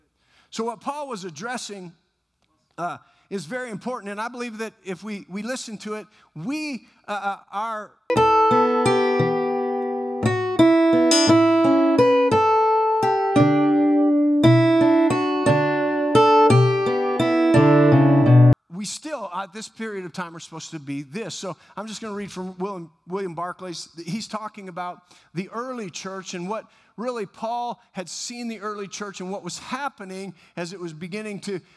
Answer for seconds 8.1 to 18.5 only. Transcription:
8.16 E2 A4
8.51 B3
8.86 G4
9.19 E3
10.23 A2 F#4
10.59 E4
10.93 B3
11.11 D4
11.27 A2 E4
11.64 C#4
11.98 B4
12.31 G2 A4
13.03 G4
13.36 D4
13.40 D3
14.43 B2 E4
14.81 D4
15.10 F#4
15.46 D3 D4
16.15 A4
16.50 B2 G4
16.86 B3
17.19 E4
17.54 D3 D4
17.92 C#3
18.26 B2

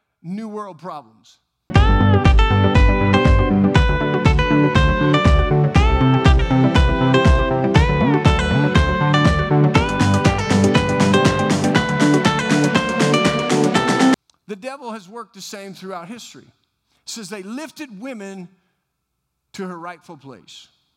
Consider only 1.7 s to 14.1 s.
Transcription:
1.75 G1 B2 D3 G3 B3 D4 G4 A4, kick, snare, riser
1.89 G1 G3
2.00 G2 B3
2.14 G4
2.25 G1 G4 D5, kick, snare
2.39 A4
2.50 G2 B3
2.63 G3 B3 D4 G4
2.75 G1 D3 B4, kick, snare
2.89 G3 B3 D4 G4
3.01 G2
3.14 B3 D4 G4 C5
3.25 G1 D5, kick, snare
3.39 B3 D4 F#4 G4
3.51 G2
3.64 G3 B3 D4 G4
3.75 D2 D3 F#3 A3 F#4 B4, kick, snare
3.89 D2 F#3
4.00 D3 A3
4.14 F#4
4.26 D2 A4 D5, kick, snare
4.39 B4
4.51 D3 A3
4.64 F#3
4.75 D2 D3 C5, kick, snare
4.89 F#3
5.01 D3
5.14 F#4 D5
5.25 D2 D5, kick, snare
5.39 F#4
5.50 D3 A3 D4 F#4
5.64 F#3
5.75 C2 E3 G3 C4 E4 G4 A4, kick, snare
5.89 C2 G3
6.01 C3 C4
6.14 G4
6.26 C2 G4 E5, kick, snare
6.39 A4
6.51 C3 C4
6.64 G3 C4 E4 G4
6.75 C2 E3 B4, kick, snare
6.89 G3 C4 E4 G4
7.01 C3
7.14 C4 E4 G4 C5
7.25 C2 E5, kick, snare
7.39 C4 E4 G4
7.51 C3
7.64 G3 C4 E4 G4
7.76 D2 D3 F#3 A3 F#4 B4, kick, snare
7.89 D2 F#3
8.01 D3 A3
8.14 F#4
8.26 D2 A4 D5, kick, snare
8.39 B4
8.51 D3 A3
8.64 F#3
8.75 D2 D3 C5, kick, snare
8.89 F#3
9.01 D3
9.14 F#4 D5
9.25 D2 D5, kick, snare
9.39 F#4
9.50 D3 A3 D4 F#4
9.64 F#3
9.75 G1 B2 D3 G3 B3 D4 G4 B4, kick, snare
9.89 G1 G3, closed hi-hat
10.01 G2 B3, snare, open hi-hat
10.14 G4, closed hi-hat
10.25 G1 G4 D5, kick, snare, clap
10.38 A4, closed hi-hat
10.50 G2 B3, snare, open hi-hat
10.64 G3 B3 D4 G4, closed hi-hat
10.75 G1 D3 B4, kick, snare
10.89 G3 B3 D4 G4, closed hi-hat
11.00 G2, snare, open hi-hat
11.14 B3 D4 G4 C5, closed hi-hat
11.25 G1 D5, kick, snare, clap
11.39 B3 D4 G4, closed hi-hat
11.50 G2, snare, open hi-hat
11.64 G3 B3 D4 G4, closed hi-hat
11.76 D2 D3 F#3 A3 F#4 B4, kick, snare
11.89 D2 F#3, closed hi-hat
12.01 D3 A3, snare, open hi-hat
12.14 F#4, closed hi-hat
12.25 D2 A4 D5, kick, snare, clap
12.39 B4, closed hi-hat
12.51 D3 A3, snare, open hi-hat
12.64 F#3, closed hi-hat
12.75 D2 D3 C5, kick, snare
12.89 F#3, closed hi-hat
13.00 D3, snare, open hi-hat
13.14 F#4 D5, closed hi-hat
13.25 D2 D5, kick, snare, clap
13.39 F#4, closed hi-hat
13.50 D3 A3 D4 F#4, snare, open hi-hat
13.64 F#3, closed hi-hat
13.75 C2 E3 G3 C4 E4 G4 A4, kick, snare, shaker
13.89 C2 G3, snare, closed hi-hat, shaker
14.00 C3 C4, snare, open hi-hat, shaker

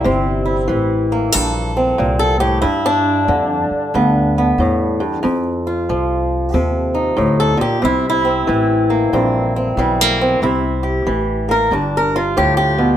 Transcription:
Already playing: G3 E4
0.04 G1 C3 C4
0.46 E4
0.68 A1 E3
1.12 A#3
1.32 A#1 G2 A4
1.77 C4
1.98 C2 A#2
2.19 A4
2.40 A2 G4
2.61 G2 E4
2.86 D4
3.28 F2 D3
3.71 muted upright bass stroke
3.94 D2 G2 B3
4.38 B3
4.58 E2 A2
5.00 G2
5.23 F2
5.67 F4
5.89 C2 F3
6.53 D#2 C3 A4
6.95 D#4
7.17 D2 A2
7.40 A4
7.57 A#2 G4, muted upright bass stroke
7.82 C2 C3 E4
8.10 E4
8.25 C4
8.47 A1 E3
8.90 A#3
9.13 A#1 G2 C4
9.56 C4
9.77 B1 E3 G3
10.01 A#3
10.21 C4
10.42 C2 C3 E4
10.83 G4
11.06 A1 E3
11.49 A#3 A#4
11.71 G1 G2 D4
11.97 A#4
12.16 F4
12.37 D2 A2 G4
12.57 G4
12.78 B2

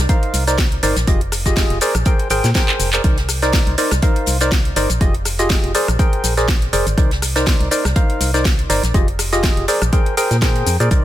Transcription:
0.09 D#4 A#4 C5 F5, kick, closed hi-hat, shaker
0.23 closed hi-hat
0.34 C2, closed hi-hat, open hi-hat, shaker
0.47 D#4 A#4 C5 D5, snare, closed hi-hat, shaker
0.58 kick, snare, closed hi-hat, shaker
0.72 closed hi-hat
0.83 G1 D#4 A#4 C5 D5, snare, closed hi-hat, open hi-hat, shaker
0.96 A#1, snare, closed hi-hat, shaker
1.07 F1 F4 G4 G#4 D#5, kick, closed hi-hat, shaker
1.21 closed hi-hat
1.32 cross-stick, closed hi-hat, open hi-hat, shaker
1.45 F4 G4 G#4 D#5, kick, snare, closed hi-hat, shaker
1.56 kick, snare, closed hi-hat, shaker
1.70 F1, closed hi-hat
1.81 G#4 A#4 C5 D5, snare, closed hi-hat, open hi-hat, shaker
1.95 A#1, cross-stick, closed hi-hat, shaker
2.05 G#4 A#4 C5 G5, kick, closed hi-hat, shaker
2.19 closed hi-hat
2.30 G#1 G#4 A#4 C5 G5, closed hi-hat, open hi-hat, shaker
2.44 A#2, snare, closed hi-hat, shaker
2.54 G#4 A#4 C5 G5, kick, snare, closed hi-hat, shaker
2.69 clap, closed hi-hat
2.80 F1, closed hi-hat, open hi-hat, shaker
2.93 G#4 A#4 C5 D5, clap, closed hi-hat, shaker
3.04 C2 D#4 A#4 C5, kick, closed hi-hat, shaker
3.17 snare, closed hi-hat
3.29 cross-stick, closed hi-hat, open hi-hat, shaker
3.42 D#4 A#4 C5 D5, snare, closed hi-hat, shaker
3.53 kick, snare, closed hi-hat, shaker
3.67 C2, closed hi-hat
3.78 D#4 A#4 C5 D5, closed hi-hat, open hi-hat, shaker
3.91 C2, cross-stick, snare, closed hi-hat, shaker
4.02 D#4 A#4 C5 F5, kick, closed hi-hat, shaker
4.16 closed hi-hat
4.26 C2, closed hi-hat, open hi-hat, shaker
4.40 D#4 A#4 C5 D5, snare, closed hi-hat, shaker
4.52 kick, snare, closed hi-hat, shaker
4.65 closed hi-hat
4.76 G1 D#4 A#4 C5 D5, snare, closed hi-hat, open hi-hat, shaker
4.89 A#1, snare, closed hi-hat, shaker
5.01 F1 F4 G4 G#4 D#5, kick, closed hi-hat, shaker
5.14 closed hi-hat
5.25 cross-stick, closed hi-hat, open hi-hat, shaker
5.38 F4 G4 G#4 D#5, snare, closed hi-hat, shaker
5.49 kick, snare, closed hi-hat, shaker
5.64 F1, closed hi-hat
5.74 G#4 A#4 C5 D5, snare, closed hi-hat, open hi-hat, shaker
5.88 A#1, cross-stick, closed hi-hat, shaker
5.99 G#4 A#4 C5 G5, kick, closed hi-hat, shaker
6.13 closed hi-hat
6.24 A#1, closed hi-hat, open hi-hat, shaker
6.37 G#4 A#4 C5 D5, snare, closed hi-hat, shaker
6.48 kick, snare, closed hi-hat, shaker
6.62 closed hi-hat
6.73 F1 G#4 A#4 C5 D5, closed hi-hat, open hi-hat, shaker
6.87 G#1, closed hi-hat, shaker
6.97 C2 D#4 A#4 C5 D5, kick, closed hi-hat, shaker
7.11 snare, closed hi-hat
7.22 cross-stick, closed hi-hat, open hi-hat, shaker
7.35 D#4 A#4 C5 D5, snare, closed hi-hat, shaker
7.46 kick, snare, closed hi-hat, shaker
7.60 C2, closed hi-hat
7.71 D#4 A#4 C5 D5, closed hi-hat, open hi-hat, shaker
7.85 C2, cross-stick, snare, closed hi-hat, shaker
7.96 D#4 A#4 C5 F5, kick, closed hi-hat, shaker
8.10 closed hi-hat
8.21 C2, closed hi-hat, open hi-hat, shaker
8.34 D#4 A#4 C5 D5, snare, closed hi-hat, shaker
8.45 kick, snare, closed hi-hat, shaker
8.59 closed hi-hat
8.70 G1 D#4 A#4 C5 D5, snare, closed hi-hat, open hi-hat, shaker
8.83 A#1, snare, closed hi-hat, shaker
8.94 F1 F4 G4 G#4 D#5, kick, closed hi-hat, shaker
9.08 closed hi-hat
9.19 cross-stick, closed hi-hat, open hi-hat, shaker
9.32 F4 G4 G#4 D#5, snare, closed hi-hat, shaker
9.43 kick, snare, closed hi-hat, shaker
9.57 F1, closed hi-hat
9.68 G#4 A#4 C5 D5, snare, closed hi-hat, open hi-hat, shaker
9.82 A#1, cross-stick, closed hi-hat, shaker
9.92 G#4 A#4 C5 G5, kick, closed hi-hat, shaker
10.06 closed hi-hat
10.17 G#4 A#4 C5 G5, closed hi-hat, open hi-hat, shaker
10.31 A#2, snare, closed hi-hat, shaker
10.42 G#4 A#4 C5 G5, kick, snare, closed hi-hat, shaker
10.56 closed hi-hat
10.66 F2, closed hi-hat, open hi-hat, shaker
10.80 A#2 G#4 A#4 C5 D5, closed hi-hat, shaker
10.91 C2 D#4 A#4 C5, kick, closed hi-hat, shaker

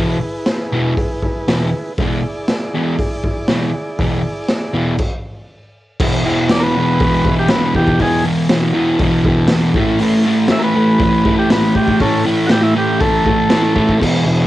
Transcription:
Already playing: E2 B2 E3 E4 G#4 B4
0.46 snare, open hi-hat
0.72 E2 B2 E3
0.97 kick, open hi-hat
1.23 kick
1.48 E2 B2 E3, snare, open hi-hat
1.98 E2 B2 E3 E4 G#4 D5, kick, open hi-hat
2.48 snare, open hi-hat
2.74 E2 B2 E3
2.99 kick, open hi-hat
3.24 kick
3.48 E2 B2 E3, snare, open hi-hat
3.99 E2 B2 E3, kick, open hi-hat
4.48 snare, open hi-hat
4.73 E2 B2 E3
4.98 kick, crash
6.00 E2 B2 E3, kick, crash
6.25 E2 B2 E3
6.50 E2 B2 E3 D5, snare, open hi-hat
6.60 A#4 B4
6.77 E2 B2 E3
7.00 E2 B2 E3, kick, open hi-hat
7.25 E2 B2 E3, kick
7.39 G4
7.49 E2 B2 E3 B4, snare, open hi-hat
7.75 E2 B2 E3 G4, kick
7.87 kick
7.99 E2 B2 E3 G#4, kick, open hi-hat
8.24 E2 B2 E3
8.49 E2 B2 E3, snare, open hi-hat
8.74 E2 B2 E3
8.99 E2 B2 E3, kick, open hi-hat
9.25 E2 B2 E3, kick
9.48 E2 B2, snare, open hi-hat
9.52 E3
9.74 A2 E3 A3, kick
9.99 A2 E3 A3, open hi-hat
10.25 A2 E3 A3
10.48 A2 E3 A3 E5, snare, open hi-hat
10.59 A#4
10.64 B4
10.75 A2 E3 A3
10.99 A2 E3 A3, kick, open hi-hat
11.25 A2 E3 A3, kick
11.39 G4
11.50 A2 E3 A3 B4, snare, open hi-hat
11.75 A2 E3 A3 G4, kick
11.88 kick
12.00 A2 E3 A3 C#4 A4, kick, open hi-hat
12.25 A2 E3 A3
12.47 F#4, snare, open hi-hat
12.51 A2 E3 A3 G4
12.63 E4
12.75 A2 E3 A3 G4
13.00 A2 E3 A3 A4, kick, open hi-hat
13.26 A2 E3 A3, kick
13.50 A2 E3 A3, snare, open hi-hat
13.75 A2 E3 A3, kick
13.89 kick
13.97 E2 B2 E4 G#4
14.01 E3 B4, kick, crash
14.25 E2 B2 E3

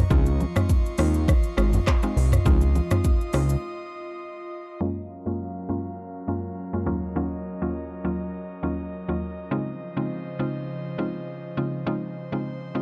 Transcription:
Already playing: D#5 C#6
0.10 C#2 G#3 C4 D#4 F4 C6, kick, low conga, shaker
0.26 shaker
0.40 high bongo, low conga, shaker
0.56 G#3 C4 D#4 F4, cross-stick, mid tom, low bongo, shaker
0.69 kick, high bongo, shaker
0.86 shaker
0.98 D#2 G#3 C4 D#4 F4, cross-stick, open hi-hat, shaker
1.14 shaker
1.28 kick, cross-stick, low conga, shaker
1.43 shaker
1.57 G#1 G#3 C4 D#4 F4, cross-stick, shaker
1.73 mid tom, low bongo, shaker
1.87 kick, cross-stick, clap, high bongo, shaker
2.03 G#3 C4 D#4 F4, shaker
2.16 C2, open hi-hat, low bongo, shaker
2.32 cross-stick, mid tom, shaker
2.45 C#2 G#3 C4 D#4 F4 D#6, kick, low conga, shaker
2.61 shaker
2.75 high bongo, low bongo, low conga, shaker
2.91 G#3 C4 D#4 F4, cross-stick, mid tom, low bongo, shaker
3.04 kick, high bongo, shaker
3.21 shaker
3.33 C#2 G#3 C4 D#4 F4, cross-stick, open hi-hat, shaker
3.49 shaker
4.81 F#2 F#3 G#3 A#3 C#4 F4 A#4 F5
5.26 F#2 G#3 A#3 C#4 F4
5.69 F#2 G#3 A#3 C#4 F4
6.28 F#2 G#3 A#3 C#4 F4
6.73 F#2 G#3 A#3 C#4 F4
6.86 D#2 F#3 A#3 C#4 F4 D#5
7.16 D#2 F#3 A#3 C#4 F4
7.62 D#2 F#3 A#3 C#4 F4
8.04 D#2 F#3 A#3 C#4 F4
8.63 D#2 F#3 A#3 C#4 F4
9.08 D#2 F#3 A#3 C#4 F4
9.51 C#3 F3 G#3 C4 D#4 F4 C5
9.97 C#3 G#3 C4 D#4 F4
10.39 C#3 G#3 C4 D#4 F4
10.98 C#3 G#3 C4 D#4 F4
11.57 C#3 G#3 C4 D#4 F4
11.87 C#3 G#3 C4 D#4 F4 C5
12.32 C#3 G#3 C4 D#4 F4
12.75 C#3 G#3 C4 D#4 F4

